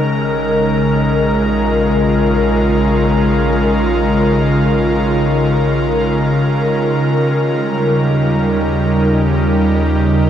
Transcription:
0.00 6.94 A#1 medium
0.00 10.30 C#3 medium
0.00 10.30 D#3 medium
0.00 6.99 G#3 medium
0.00 1.32 D#4 medium
0.00 10.30 D#4 medium
0.00 10.30 A#4 medium
1.21 10.08 F4 medium
6.99 10.30 D#2 medium
7.60 10.30 G3 medium
8.38 10.30 D#4 medium

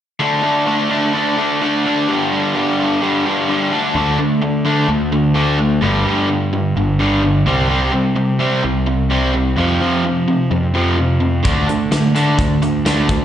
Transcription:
0.20 0.41 D3 medium
0.20 0.42 A3 medium
0.20 0.44 D4 medium
0.43 0.65 D3 medium
0.43 0.66 A3 medium
0.43 0.67 D4 medium
0.66 0.88 D3 medium
0.66 0.89 A3 medium
0.66 0.91 D4 medium
0.90 1.12 D3 medium
0.90 1.13 A3 medium
0.90 1.14 D4 medium
1.13 1.36 D3 medium
1.13 1.37 A3 medium
1.13 1.38 D4 medium
1.37 1.60 D3 medium
1.37 1.61 A3 medium
1.37 1.62 D4 medium
1.61 1.83 D3 medium
1.61 1.84 A3 medium
1.61 1.86 D4 medium
1.85 2.07 D3 medium
1.85 2.07 A3 medium
1.85 3.72 D4 medium
2.07 2.29 G2 medium
2.07 2.30 D3 medium
2.07 2.31 G3 medium
2.30 2.53 G2 medium
2.30 2.54 D3 medium
2.30 2.54 G3 medium
2.54 2.76 G2 medium
2.54 2.78 D3 medium
2.54 2.78 G3 medium
2.78 3.00 G2 medium
2.78 3.01 D3 medium
2.78 3.01 G3 medium
3.01 3.24 G2 medium
3.01 3.25 D3 medium
3.01 3.25 G3 medium
3.25 3.47 G2 medium
3.25 3.48 D3 medium
3.25 3.49 G3 medium
3.48 3.70 G2 medium
3.48 3.70 D3 medium
3.48 3.71 G3 medium
3.71 3.94 D3 medium
3.71 3.94 A3 medium
3.71 3.94 D4 medium
3.95 4.16 D2 medium
3.95 4.17 D3 medium
3.95 4.18 A3 medium
3.95 4.18 D4 medium
4.18 4.85 D3 medium
4.18 4.40 D3 soft
4.18 4.40 A3 medium
4.42 4.63 D3 medium
4.42 4.63 A3 medium
4.65 4.87 D3 medium
4.65 4.88 A3 medium
4.65 4.88 D4 medium
4.88 5.78 D2 medium
4.88 5.10 D3 medium
4.88 5.10 A3 medium
5.12 5.33 D3 medium
5.12 5.34 A3 medium
5.34 5.57 D3 medium
5.34 5.58 A3 medium
5.34 5.58 D4 medium
5.59 5.80 D3 medium
5.59 5.80 A3 medium
5.82 6.04 G1 medium
5.82 6.04 G2 medium
5.82 6.05 D3 medium
5.82 6.05 G3 medium
6.05 6.27 G2 medium
6.05 6.72 G2 medium
6.05 6.28 D3 medium
6.05 6.28 G3 medium
6.29 6.51 G2 medium
6.29 6.51 D3 medium
6.53 6.74 G2 medium
6.53 6.74 D3 medium
6.76 7.42 G1 medium
6.76 6.98 G2 medium
6.76 6.98 D3 medium
6.99 7.22 G2 medium
6.99 7.22 D3 medium
6.99 7.22 G3 medium
7.23 7.44 G2 medium
7.23 7.44 D3 medium
7.46 7.89 C2 medium
7.46 7.68 C3 medium
7.46 7.69 G3 medium
7.46 7.69 C4 medium
7.69 7.91 C3 medium
7.69 7.92 G3 medium
7.69 7.92 C4 medium
7.93 8.14 C3 medium
7.93 8.60 C3 medium
7.93 8.15 G3 medium
8.16 8.38 C3 medium
8.16 8.38 G3 medium
8.39 8.62 C3 medium
8.39 8.62 G3 medium
8.39 8.62 C4 medium
8.63 9.54 C2 medium
8.63 8.85 C3 medium
8.63 8.85 G3 medium
8.86 9.08 C3 medium
8.86 9.08 G3 medium
9.10 9.32 C3 medium
9.10 9.33 G3 medium
9.10 9.33 C4 medium
9.34 9.55 C3 medium
9.34 9.55 G3 medium
9.57 9.79 F2 medium
9.57 9.80 C3 medium
9.57 9.80 F3 medium
9.80 10.03 F2 medium
9.80 10.03 C3 medium
9.80 10.47 F3 medium
9.80 10.03 F3 medium
10.04 10.25 F2 medium
10.04 10.26 C3 medium
10.28 10.49 F2 medium
10.28 10.49 C3 medium
10.51 10.72 F2 medium
10.51 11.41 F2 medium
10.51 10.72 C3 medium
10.74 10.96 F2 medium
10.74 10.97 C3 medium
10.74 10.97 F3 medium
10.98 11.19 F2 medium
10.98 11.19 C3 medium
11.21 11.42 F2 medium
11.21 11.42 C3 medium
11.44 11.66 D2 medium
11.44 11.66 D3 medium
11.44 11.67 A3 medium
11.44 11.67 D4 medium
11.44 kick loud
11.44 closed hi-hat medium
11.68 11.89 D3 soft
11.68 12.35 D3 medium
11.68 11.89 A3 medium
11.68 closed hi-hat soft
11.91 12.13 D3 medium
11.91 12.13 A3 medium
11.91 snare medium
11.91 closed hi-hat medium
12.15 12.37 D3 medium
12.15 12.37 A3 medium
12.15 12.38 D4 medium
12.15 closed hi-hat medium
12.38 13.24 D2 medium
12.38 12.60 D3 medium
12.38 12.60 A3 medium
12.38 kick medium
12.38 closed hi-hat medium
12.62 12.83 D3 medium
12.62 12.83 A3 medium
12.62 closed hi-hat medium
12.85 13.07 D3 medium
12.85 13.08 A3 medium
12.85 13.08 D4 medium
12.85 snare loud
12.85 closed hi-hat medium
13.09 13.24 D3 medium
13.09 13.24 A3 medium
13.09 kick medium
13.09 closed hi-hat medium

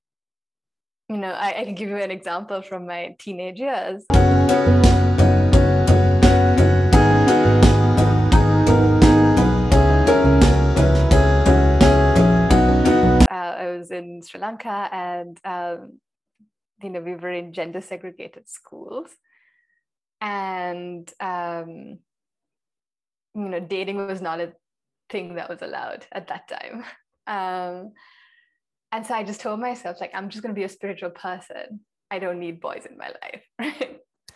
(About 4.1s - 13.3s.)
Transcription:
4.10 4.42 F#1 loud
4.10 4.38 B3 loud
4.10 4.52 C#4 loud
4.10 kick loud
4.10 ride medium
4.14 5.15 C#3 medium
4.14 4.38 C#4 medium
4.14 4.39 F#4 loud
4.31 4.48 C#4 medium
4.48 4.73 B3 medium
4.48 5.54 B3 medium
4.48 4.73 C#4 medium
4.48 4.73 F#4 loud
4.48 ride medium
4.66 4.80 F#1 medium
4.66 4.83 B3 medium
4.83 5.12 F#1 loud
4.83 5.08 B3 medium
4.83 5.08 C#4 medium
4.83 5.08 F#4 medium
4.83 kick loud
4.83 snare loud
4.83 ride medium
5.18 5.47 F#1 medium
5.18 5.42 B3 medium
5.18 5.43 C#4 medium
5.18 5.67 D#4 medium
5.18 5.43 F#4 medium
5.18 floor tom medium
5.18 ride medium
5.52 5.82 F#1 loud
5.52 5.77 B3 medium
5.52 5.77 C#4 medium
5.52 5.78 F#4 loud
5.52 kick loud
5.52 ride medium
5.87 6.17 F#1 loud
5.87 6.12 B3 medium
5.87 6.12 C#4 medium
5.87 6.05 C#4 medium
5.87 6.13 F#4 medium
5.87 floor tom medium
5.87 ride medium
6.22 6.51 F#1 loud
6.22 6.47 B3 loud
6.22 6.47 C#4 loud
6.22 6.48 F#4 loud
6.22 kick loud
6.22 snare loud
6.22 ride medium
6.57 6.87 F#1 medium
6.57 6.82 B3 medium
6.57 6.82 C#4 medium
6.57 6.83 F#4 loud
6.57 floor tom medium
6.57 ride medium
6.92 7.21 G#1 loud
6.92 7.93 G#2 medium
6.92 7.93 D#3 medium
6.92 7.17 B3 loud
6.92 7.17 D#4 loud
6.92 7.18 G#4 loud
6.92 kick loud
6.92 ride medium
7.10 7.27 C#4 medium
7.27 7.52 B3 loud
7.27 7.52 D#4 loud
7.27 7.52 F#4 loud
7.27 ride medium
7.45 7.59 G#1 medium
7.45 7.62 B3 medium
7.61 7.91 G#1 loud
7.61 7.86 B3 medium
7.61 8.35 B3 loud
7.61 7.87 D#4 medium
7.61 7.87 G#4 medium
7.61 kick loud
7.61 snare loud
7.61 ride medium
7.96 8.26 G#1 medium
7.96 8.21 B3 medium
7.96 8.22 D#4 medium
7.96 8.46 D#4 medium
7.96 8.22 F#4 medium
7.96 floor tom medium
7.96 ride medium
8.31 8.61 G#1 loud
8.31 8.56 B3 medium
8.31 8.57 D#4 medium
8.31 9.02 D#4 loud
8.31 8.57 G#4 medium
8.31 kick loud
8.31 ride medium
8.66 8.95 G#1 loud
8.66 8.91 B3 medium
8.66 8.84 B3 medium
8.66 8.92 D#4 medium
8.66 8.92 A#4 medium
8.66 floor tom medium
8.66 ride medium
9.01 9.30 G#1 loud
9.01 9.26 B3 loud
9.01 9.27 D#4 medium
9.01 9.40 D#4 loud
9.01 9.27 G#4 loud
9.01 kick loud
9.01 snare loud
9.01 ride medium
9.36 9.65 B1 medium
9.36 9.61 B3 medium
9.36 10.07 B3 loud
9.36 9.61 D#4 medium
9.36 9.62 B4 medium
9.36 floor tom medium
9.36 ride medium
9.70 10.00 C#2 loud
9.70 10.72 G#2 medium
9.70 9.96 C#4 medium
9.70 9.96 E4 medium
9.70 9.96 G#4 loud
9.70 kick loud
9.70 ride medium
9.89 10.06 D#4 medium
10.06 10.31 C#4 medium
10.06 11.08 C#4 medium
10.06 10.31 E4 medium
10.06 10.32 A#4 loud
10.06 floor tom medium
10.06 ride medium
10.24 10.38 C#2 medium
10.24 10.41 C#4 medium
10.41 10.70 C#2 loud
10.41 10.66 C#4 medium
10.41 10.66 E4 medium
10.41 10.66 F#4 medium
10.41 kick loud
10.41 snare loud
10.41 ride medium
10.75 11.05 C#2 medium
10.75 11.00 C#4 medium
10.75 11.01 E4 medium
10.75 11.26 E4 medium
10.75 11.01 B4 medium
10.75 floor tom medium
10.75 ride medium
10.94 snare soft
11.10 11.40 C#2 loud
11.10 11.35 C#4 medium
11.10 11.36 E4 medium
11.10 11.36 G#4 loud
11.10 kick loud
11.10 ride medium
11.46 11.75 C#2 loud
11.46 11.70 C#4 medium
11.46 11.63 C#4 medium
11.46 11.71 E4 medium
11.46 11.71 F#4 loud
11.46 floor tom medium
11.46 ride medium
11.80 12.09 C#2 medium
11.80 12.05 C#4 loud
11.80 12.06 E4 loud
11.80 12.06 G#4 loud
11.80 kick loud
11.80 snare loud
11.80 ride medium
12.15 12.44 A#1 medium
12.15 12.40 C#4 medium
12.15 12.40 E4 medium
12.15 12.41 G#4 loud
12.15 floor tom medium
12.15 ride medium
12.49 12.79 B1 loud
12.49 12.74 B3 loud
12.49 12.75 D#4 loud
12.49 12.75 F#4 loud
12.49 kick loud
12.49 ride medium
12.68 12.85 C#4 medium
12.85 13.09 B3 loud
12.85 13.10 D#4 loud
12.85 13.10 F#4 loud
12.85 floor tom medium
12.85 ride medium
13.03 13.17 B1 medium
13.03 13.20 B3 medium
13.19 13.26 B1 loud
13.19 13.26 B3 medium
13.19 13.26 B3 loud
13.19 13.26 D#4 medium
13.19 13.26 F#4 medium
13.19 kick loud
13.19 snare loud
13.19 ride medium

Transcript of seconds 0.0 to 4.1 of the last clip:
you know, I, I, can give you an example from my teenage years.